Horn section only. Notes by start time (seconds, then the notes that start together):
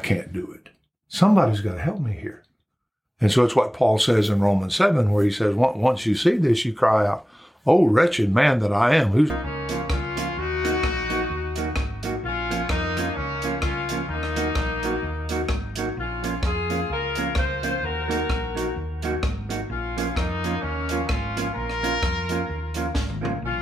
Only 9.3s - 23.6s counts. Already playing: A#3 D#4
9.44 A#3 C#4
9.92 C#4 F4
10.38 D#4 F#4
12.25 C#4 F4
12.69 A#3 D#4
13.15 A#3 C#4
13.60 C#4 F4
14.09 A#3 D#4
15.99 C#4 F4
16.45 F4 G#4
16.91 F4 A#4
17.37 F4 C5
17.84 F#4 A#4
19.70 C#4 F4
20.16 A#3 D#4
20.62 A#3 C#4
21.07 C#4 F4
21.53 F4 A#4
23.44 C#4 F4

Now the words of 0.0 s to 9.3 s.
can't do it. Somebody's got to help me here. And so it's what Paul says in Romans 7, where he says, Once you see this, you cry out, Oh, wretched man that I am, who's